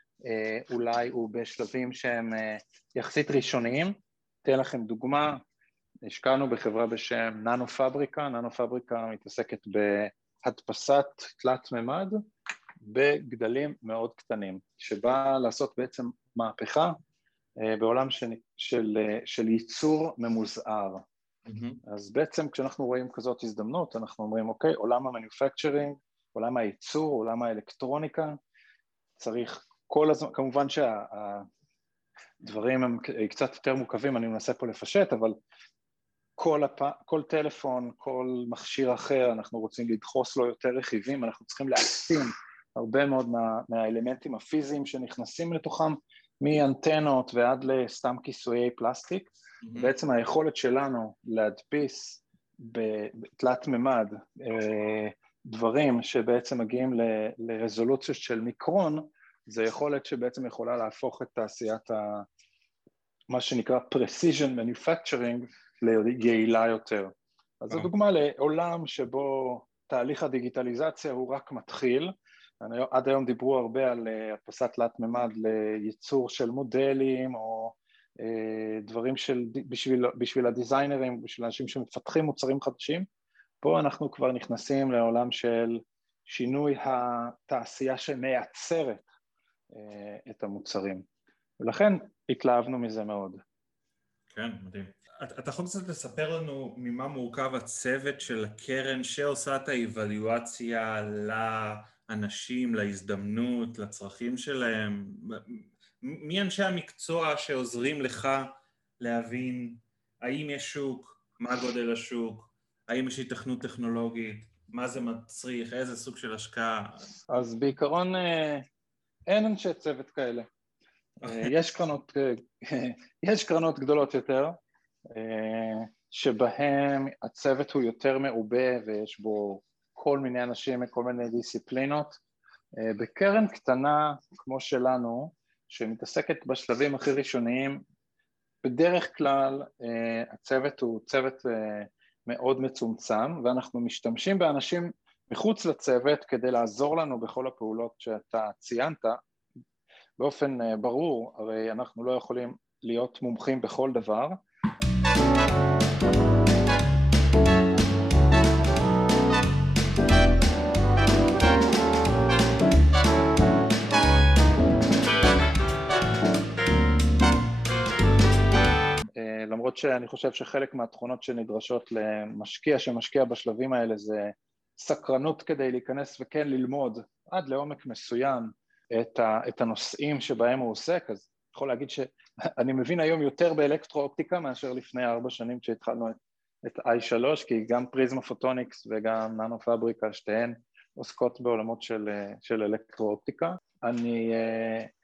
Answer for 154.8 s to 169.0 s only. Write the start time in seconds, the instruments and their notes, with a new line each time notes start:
154.82 upright bass B1, ride
155.03 trumpet section D4 B4 C#5 A5
155.15 upright piano D3 A3 B3 C#4 F#4, trombone section F#3 C#4 D4 A4, snare, hi-hat pedal, ride
155.35 trumpet section D4 B4 C#5 E5, ride
155.48 upright bass F#1, trombone section D3 A3 C#4 F#4, ride
155.80 snare, hi-hat pedal, ride
156.00 upright bass F#1, upright piano F#3 G#3 B3 D4 F#4, trombone section G#3 B3 D4 F4, ride
156.13 upright bass G#1, trombone section G#3 B3 D4 E4, ride
156.47 upright piano F#3 G#3 B3 D4 F#4, trombone section F#3 G#3 B3 D4, snare, hi-hat pedal, ride
156.67 trumpet section F4 B4 C#5 G#5, ride
156.79 upright bass C#2, ride
157.12 snare, hi-hat pedal, ride
157.33 upright piano F#3 A3 C#4 E4 A4, ride
157.45 upright bass F#2, trumpet section F#4 C#5 E5 A5, ride
157.73 trombone section B3
157.78 upright bass G2, trombone section E3 F#3 A3 C#4, snare, hi-hat pedal, ride
158.11 upright bass C#2, trombone section E3 A3 C#4 F#4, ride
158.32 upright piano F#3 A3 C#4 E4 F#4, trombone section F#3 A3 C#4 E4, trumpet section F#4 C#5 E5 A5
158.44 snare, hi-hat pedal, ride
158.64 trombone section E3 A3 C#4 G4, snare, ride
158.76 upright bass B1, trombone section F#3 B3 D#4 A4, ride
159.09 upright piano A3 B3 C#4 D#4 F#4, snare, hi-hat pedal, ride
159.30 trumpet section F#4 B4 D#5 A5
159.43 upright bass F#1, ride
159.76 snare, hi-hat pedal, ride
159.96 upright piano G3 B3 D4 E4 G4, ride
160.08 upright bass E1, upright piano G3 B3 D4 E4 F#4, trumpet section F#4 D5 E5 G5, ride
160.38 trombone section C#4
160.42 upright bass D#2, trombone section F#3 G3 B3 D4, snare, hi-hat pedal, ride
160.74 upright bass G1, trombone section D3 G3 B3 F#4, ride
160.96 trombone section G3 B3 D4 E4, trumpet section F#4 D5 E5 G5
161.07 upright piano G3 B3 D4 E4 F#4, snare, hi-hat pedal, ride
161.28 trombone section D3 F#3 B3 G4, muted upright bass stroke, ride
161.40 upright bass D#2, trombone section G3 C#4 F4 A#4, upright piano G3 A#3 C4 C#4 F4, trumpet section F4 C5 C#5 G5, ride
161.60 snare
161.68 trombone section G4
161.72 trombone section G3 C#4 F4 A4, snare, hi-hat pedal, ride
161.93 snare, ride
162.05 upright bass A#1, trombone section F3 A#3 C#4 G4, ride
162.27 trumpet section F4 C5 C#5 G5
162.39 snare, hi-hat pedal, ride
162.59 upright piano D3 F#3 A3 C#4 E4, muted upright bass stroke, ride
162.71 upright bass D2, ride
162.93 trumpet section E4 C#5 D5 F#5
163.04 trombone section F#3 C#4 E4 A4, snare, hi-hat pedal, ride
163.37 upright bass A2, upright piano D3 F#3 A3 C#4 E4, trombone section E3 A3 C#4 F#4, ride
163.70 snare, hi-hat pedal, ride
163.89 trombone section G#3 B3 C#4 D#4, trumpet section F#4 B4 C#5 G#5, ride
164.03 upright bass C#2, ride
164.35 trombone section E3 G#3 B3 D#4, snare, hi-hat pedal, ride
164.48 upright bass G#2
164.55 upright bass E2, trombone section E3 G3 A3 C#4, upright piano G3 A3 B3 C#4 E4
164.70 upright bass A1
164.81 snare
164.91 snare
165.02 saxophone section A3 E4 G4 B4, snare, hi-hat pedal
165.23 upright piano F#3 A3 C#4 D4 F#4, trumpet section E4 C#5 D5 F#5, kick, crash
165.36 upright bass D2, saxophone section F#3 C#4 E4 A4
165.55 saxophone section E3 A3 C#4 G4, kick, ride
165.68 hi-hat pedal
165.89 saxophone section A3 F#4, trumpet section E4 C#5 D5 F#5, muted upright bass stroke
165.93 saxophone section E3 C#4
166.02 upright bass A1, ride
166.13 snare
166.22 upright piano F#3 A3 C#4 D4 E4, snare
166.34 cross-stick, hi-hat pedal, ride
166.57 saxophone section F#3 C4 F4 A#4
166.66 upright bass D2, upright piano F#3 A#3 C4 D4 F4, ride
166.99 hi-hat pedal, ride
167.19 upright piano F#3 A#3 C4 D4 F4, trumpet section D4 A#4 C5 F#5, ride
167.32 upright bass A#1, ride
167.65 saxophone section A#3 F4 F#4 C5, cross-stick, hi-hat pedal, ride
167.86 saxophone section F#3 C4, muted upright bass stroke, snare, ride
167.90 saxophone section F4 A#4
167.99 upright bass G1, saxophone section F#3 B3 D4, upright piano G3 A3 B3 D4 F#4, ride
168.03 saxophone section A4
168.19 saxophone section D3 A3 B3 G4, snare, ride
168.31 hi-hat pedal
168.52 saxophone section F#3 B3 D4 A4, upright piano G3 A3 B3 D4 F#4, trumpet section A4 B4 F#5 G5, ride
168.64 upright bass D2, ride
168.97 cross-stick, hi-hat pedal, ride